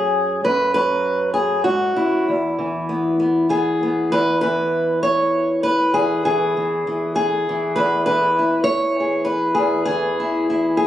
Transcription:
Already playing: F#2 F#3 C#4 G#4
0.45 F#2 B4
0.74 F#3 B4
1.34 G#4
1.64 G#2 F#4
1.96 F#2 E4
2.28 E2
2.59 E3
2.89 B3
3.20 B3
3.49 B3 G#4
3.83 B3
4.12 E2 B4
4.41 E3 B4
5.03 C#5
5.63 B4
5.94 E2 G#4
6.25 E3 G#4
6.57 E3
6.87 E3
7.16 G#4
7.49 E3
7.76 E2 B4
8.06 E3 B4
8.39 E4
8.64 C#5
9.00 G#4
9.25 B4
9.55 E2 G#4
9.85 E3 G#4
10.20 E4
10.50 E4
10.77 G#4

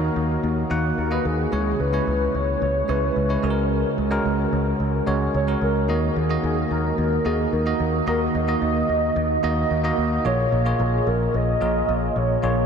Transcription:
Already playing: D#3 A#3 D#4 F#4 A#4 C#5 D#5
0.16 D#2
0.43 D#2
0.70 D#2 A#3 D#4 F#4 F#5
0.98 D#2 A#4
1.11 A#3 D#4 F#4 B4 D#5
1.25 D#2 G#4
1.52 C#2 C#3 G#3 C#4 E4 C#5
1.80 C#2 B4
1.93 G#3 C#4 E4 C#5
2.07 C#2
2.34 C#2 C#5
2.62 C#2 C#5
2.88 C#2 G#3 C#4 E4 B4 C#5
3.16 C#2
3.29 G#3 C#4 E4 C#5
3.43 C#2 C#3 G#3 C#4 F#4 G#4 A#4
3.50 A#4
3.98 C#2
4.11 G#3 C#4 F#4 A#4
4.25 C#2
4.53 C#2
4.80 C#2
5.06 C#2 G#3 C#4 F#4 C#5
5.34 C#2 C#5
5.47 G#3 C#4 F#4 A#4 C#5
5.61 C#2 A#4
5.88 D#2 D#3 A#3 D#4 F#4 D#5
6.16 D#2 G#4
6.29 A#3 D#4 F#4 D#5
6.44 D#2 G#4
6.71 D#2 A#4
6.98 D#2 A#4
7.25 D#2 A#3 D#4 F#4 G#4 D#5
7.53 D#2 A#4
7.66 A#3 D#4 F#4 D#5
7.80 D#2
8.06 D#2 D#3 A#3 D#4 F#4 A#4 D#5
8.35 D#2 D#5
8.47 A#3 D#4 F#4 D#5
8.62 D#2
8.89 D#2
9.16 D#2
9.43 D#2 A#3 D#4 F#4 D#5
9.71 D#2
9.84 A#3 D#4 F#4 D#5
9.98 D#2
10.25 A#1 A#2 A#3 F4 G#4 C#5
10.52 A#1
10.65 A#3 F4 G#4 C#5
10.79 A#1 G#4
11.07 A#1 A#4
11.34 A#1 D#5
11.61 A#1 A#3 F4 G#4 A#4
11.88 A#1
12.16 A#1 C#5
12.43 A#1 A#2 A#3 F4 G#4 C#5

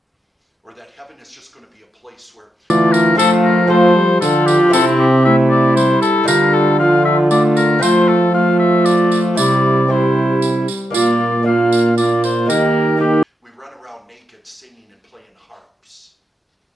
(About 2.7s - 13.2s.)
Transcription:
Already playing: D3 E3 A3 D4 F4 A4 D5 F5
2.92 A#4, tambourine
3.15 F3 A3 C4 F4 A4
3.19 F4, tambourine
3.44 A#4
3.67 A3 C4 F4 A4 C5
3.96 G3
4.21 D3 F3 F4 A4, tambourine
4.46 G4, tambourine
4.69 C3 C4 E4 G4 A4
4.73 C4, tambourine
4.99 G4
5.25 A3 E4 E5
5.50 D5
5.76 G3 C5, tambourine
6.02 A4, tambourine
6.24 D3 G3 A3 D4 F4, tambourine
6.28 D3 F4 A#4
6.54 A4
6.79 F3 F4 F5
7.05 E5
7.30 A3 F4 D5, tambourine
7.57 A#4, tambourine
7.79 F3 A3 C4 F4 C5
7.83 tambourine
8.08 A4
8.33 A3 F4 F5
8.59 E5
8.86 D5, tambourine
9.12 tambourine
9.35 C3 G3 C4 E4 D5, tambourine
9.88 G3 C4 E4 C5
10.42 tambourine
10.68 tambourine
10.90 A#2 A#3 D4 F4, tambourine
10.94 A#2 D5
11.43 A#3 D4 F4 F5
11.72 tambourine
11.98 A#3 F4 D5, tambourine
12.24 C5, tambourine
12.46 D#3 A#3 D#4 G4 A#4
12.50 D#3 A#3, tambourine
12.97 A#3 D#4 G4
13.02 A#3

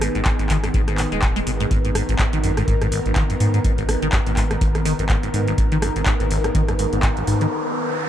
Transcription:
Already playing: D#3 B3 G#4
0.01 G#2, cross-stick, open hi-hat
0.15 G#1 G#2, closed hi-hat
0.25 G#1, kick, clap, closed hi-hat
0.39 G#1, closed hi-hat
0.49 D#3, kick, clap, open hi-hat
0.64 F#2, cross-stick, closed hi-hat
0.74 G#1 G#2, kick, closed hi-hat
0.88 G#2, cross-stick, closed hi-hat
0.98 A#2, clap, open hi-hat
1.12 D#1 G#3, closed hi-hat
1.22 B2, kick, clap, closed hi-hat
1.36 G#3, closed hi-hat
1.47 G#1 B2, open hi-hat
1.60 G#2, closed hi-hat
1.71 G#1 G#2 A#4, kick, closed hi-hat
1.85 G#2, closed hi-hat
1.95 G#2, cross-stick, open hi-hat
2.09 G#1, closed hi-hat
2.19 G#1, kick, clap, closed hi-hat
2.33 G#1 D#3, closed hi-hat
2.43 F#2, open hi-hat
2.57 G#2, cross-stick, closed hi-hat
2.68 G#1 G#2, kick, closed hi-hat
2.81 G#2, cross-stick, closed hi-hat
2.92 G#1, open hi-hat
3.06 G#1, closed hi-hat
3.16 D#3, kick, clap, closed hi-hat
3.30 F#2, closed hi-hat
3.40 G#2, open hi-hat
3.54 G#2, closed hi-hat
3.64 G#1 G#2, kick, closed hi-hat
3.78 G#1, closed hi-hat
3.89 G#1, cross-stick, open hi-hat
4.02 G#1 D#3, closed hi-hat
4.12 F#2, kick, clap, closed hi-hat
4.26 G#1 G#2, closed hi-hat
4.37 G#2, kick, clap, open hi-hat
4.51 G#2, cross-stick, closed hi-hat
4.61 G#1, kick, closed hi-hat
4.75 G#1, cross-stick, closed hi-hat
4.85 D#3, open hi-hat
4.99 G#1 F#2, closed hi-hat
5.09 G#2, kick, clap, closed hi-hat
5.23 G#2, closed hi-hat
5.34 G#2, open hi-hat
5.47 G#1, closed hi-hat
5.58 G#1, kick, closed hi-hat, riser
5.72 D#3, closed hi-hat
5.82 F#2, cross-stick, open hi-hat
5.96 G#1 G#2, closed hi-hat
6.06 G#2, kick, clap, closed hi-hat
6.20 G#1 G#2, closed hi-hat
6.31 G#1, open hi-hat
6.44 G#1, cross-stick, closed hi-hat
6.55 G#1 D#3, kick, closed hi-hat
6.68 F#2, cross-stick, closed hi-hat
6.79 G#2, open hi-hat
6.93 G#1 G#2, closed hi-hat
7.03 G#2, kick, clap, closed hi-hat
7.17 G#1, closed hi-hat
7.27 G#1 G#2, open hi-hat
7.41 D#3, closed hi-hat

